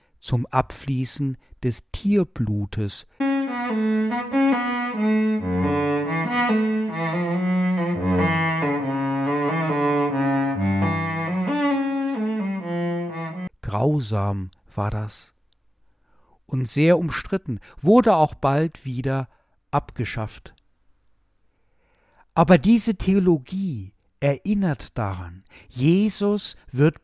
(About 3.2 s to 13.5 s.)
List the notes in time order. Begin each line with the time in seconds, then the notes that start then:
Already playing: C#4
3.50 B3
3.70 A3
4.11 B3
4.32 C#4
4.53 B3
4.96 A3
5.42 F#2
5.63 D3
6.07 E3
6.28 B3
6.48 A3
6.92 E3
7.13 F3
7.34 F#3
7.77 F3
7.98 F#2
8.19 E3
8.62 D3
8.83 C#3
9.26 D3
9.48 E3
9.69 D3
10.13 C#3
10.59 G2
10.82 E3
11.28 F#3
11.49 D4
11.71 C#4
12.16 A3
12.40 G3
12.63 F3
13.12 E3
13.35 F#3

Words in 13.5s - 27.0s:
Grausam war das. Und sehr umstritten, wurde auch bald wieder abgeschafft. Aber diese Theologie erinnert daran, Jesus wird